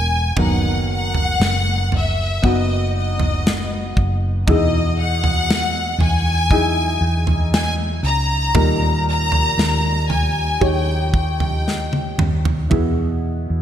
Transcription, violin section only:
Already playing: G#5
0.40 F#5
0.92 F#5
1.96 E5
2.47 D#5
2.98 D#5
4.49 D#5
5.00 F#5
6.02 G#5
7.53 G#5
8.05 A#5
9.09 A#5
10.12 G#5
10.65 G5
11.16 G5

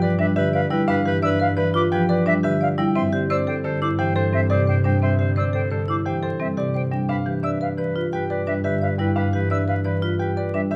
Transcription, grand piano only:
0.02 D5
0.36 E5
0.70 G5
0.88 F5
1.22 E5
1.57 B4
1.92 G5
2.09 D5
2.44 E5
2.79 G5
2.95 E5
3.31 D5
3.65 A4
3.99 G5
4.16 C5
4.50 D5
4.85 G5
5.03 E5
5.37 D5
5.71 A4
6.06 G5
6.23 C5
6.57 D5
6.91 G5
7.09 F5
7.43 E5
7.78 B4
8.13 G5
8.30 D5
8.65 E5
8.98 G5
9.16 F5
9.51 E5
9.85 B4
10.19 G5
10.37 D5
10.71 E5

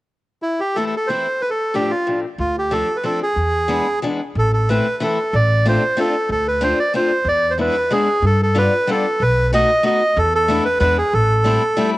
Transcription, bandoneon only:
0.42 E4
0.60 G4
0.75 A4
0.86 A4
0.97 A4
1.07 C5
1.41 B4
1.50 A4
1.75 G4
1.90 F4
2.40 F4
2.59 G4
2.72 A4
2.97 B4
3.05 A4
3.23 G#4
4.39 A4
4.53 A4
4.70 B4
5.03 A4
5.35 D5
5.68 C5
6.00 A4
6.31 A4
6.48 B4
6.63 C5
6.79 D5
6.96 C5
7.28 D5
7.50 C5
7.61 B4
7.92 G#4
8.26 A4
8.43 A4
8.58 B4
8.91 A4
9.22 B4
9.54 D#5
9.86 D#5
10.18 A4
10.35 A4
10.65 B4
10.80 B4
10.98 G#4
11.14 A4

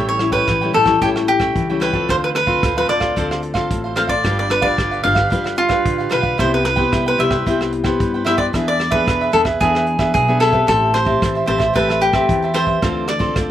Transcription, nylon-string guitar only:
Already playing: A2 G3 C#4 E4
0.20 G3 C#4 E4
0.48 E3
0.63 G3 C#4 E4
0.86 G3 C#4 E4
1.01 A2 G3 C#4 E4
1.40 G3 C#4 E4
1.56 E3
1.70 G3 C#4 E4
1.94 C4 F4 A4
2.10 D3
2.48 C4 F4 A4
2.64 A2
2.77 C4 F4 A4
3.16 D3 C4 F4 A4
3.55 C4 F4 A4
3.71 A2
3.97 C4 F4 A4
4.25 G3 D4 F4 B4
4.63 D4 F4 B4
4.80 D3
5.04 D4 F4 B4
5.32 G3 D4 F4 B4
5.70 D4 F4 B4
5.86 D3
6.12 D4 F4 B4
6.40 C3 B3 E4 G4
6.77 B3 E4 G4
6.93 G3
7.19 B3 E4 G4
7.47 C3 B3 E4 G4
7.85 B3 E4 G4
8.01 G3
8.27 B3 E4 G4
8.54 E3 B3 D4 G#4
8.92 B3 D4 G#4
9.08 B2
9.33 B3 D4 G#4
9.61 E3 B3 D4 G#4
9.99 B3 D4 G#4
10.14 B2
10.29 B3 D4 G#4
10.52 C4 G4 B4
10.68 A3
11.06 C4 G4
11.22 E3
11.48 C4 G4 B4
11.75 A3 C4 G4 B4
12.13 C4 G4 B4
12.28 E3
12.54 C4 G4 B4
12.82 D3 C4 F4 A4
13.20 C4 F4 A4
13.36 A2

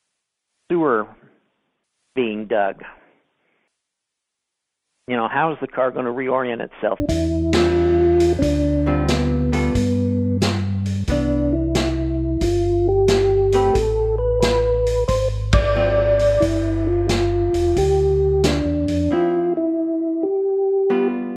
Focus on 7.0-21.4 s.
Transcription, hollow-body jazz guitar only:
7.54 G3 C4 D4
8.86 D3 G3 C4 F4
9.52 G3 B3 F4 A4
11.08 E3 B3 D4
13.53 A3 C4 G4 B4
15.75 F#3 C4 F4
19.11 F3 C4 E4
20.90 G3 B3 F4

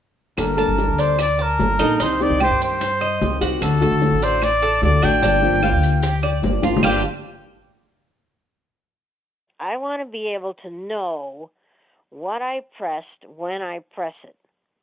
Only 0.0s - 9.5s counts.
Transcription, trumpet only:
0.39 A#4
1.00 C5
1.21 D5
1.42 A#4
2.02 C5
2.22 D5
2.42 C5
2.63 C5
3.63 A4
4.23 C5
4.44 D5
4.83 D5
5.04 G5
6.83 G5

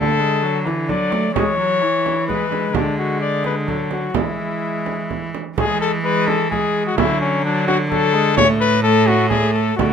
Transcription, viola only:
Already playing: A3
0.19 G#3
0.43 F#3
0.65 E3
0.89 D3
1.11 A3
1.35 G#3
1.58 F#3
1.82 E3
2.28 G#3
2.51 G#3
3.68 F#3
4.15 G#3
5.57 G#3
6.04 G#3
6.51 G#3
6.97 F#3
7.44 F#3
7.90 F#3
8.13 G#3
8.37 A3
8.84 A3
9.78 A3

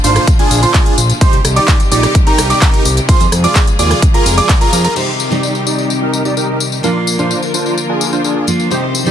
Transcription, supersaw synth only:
0.04 D4 F4 C5
0.39 D4 F4 G#4
0.63 D4 F4 C5
0.74 D4 F4 G#4
1.21 D#4 G4 C5
1.56 D#4 G4 D5
1.92 D#4 G4 D5
2.27 D#4 G4 A#4
2.50 D#4 G4 D5
3.09 F4 G#4 C5
3.44 F4 G#4 D5
3.79 F4 G#4 D5
4.14 F4 G#4 A#4
4.38 F4 G#4 D5
4.61 F4 G#4 A#4
4.73 F4 G#4 A#4
4.84 F4 G#4 A#4
4.96 D#4 G4 C5
5.31 D#4 G4 D5
5.67 D#4 G4 D5
6.02 D#4 G4 A#4
6.25 D#4 G4 D5
6.37 D#4 G4 A#4
6.84 D4 F4 A#4
7.19 D4 F4 C5
7.54 D4 F4 C5
7.89 D4 F4 G#4
8.13 D4 F4 C5
8.24 D4 F4 G#4
8.71 D#4 G4 C5
9.06 D#4 G4 D5

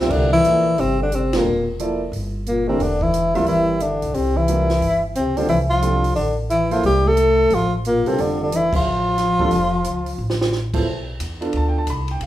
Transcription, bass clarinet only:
0.00 C3
0.10 D3
0.32 E3
0.78 C3
0.99 D3
1.12 C3
1.33 A#2
2.47 A#2
2.68 C3
2.79 D3
3.02 E3
3.35 F3
3.48 E3
3.81 D3
4.15 C3
4.36 E3
5.15 C3
5.36 D3
5.49 E3
5.70 F3
6.17 D3
6.51 E3
6.73 F3
6.84 G3
7.05 A3
7.51 F3
7.84 A#2
8.06 C3
8.18 D3
8.41 D3
8.52 E3
8.73 F3

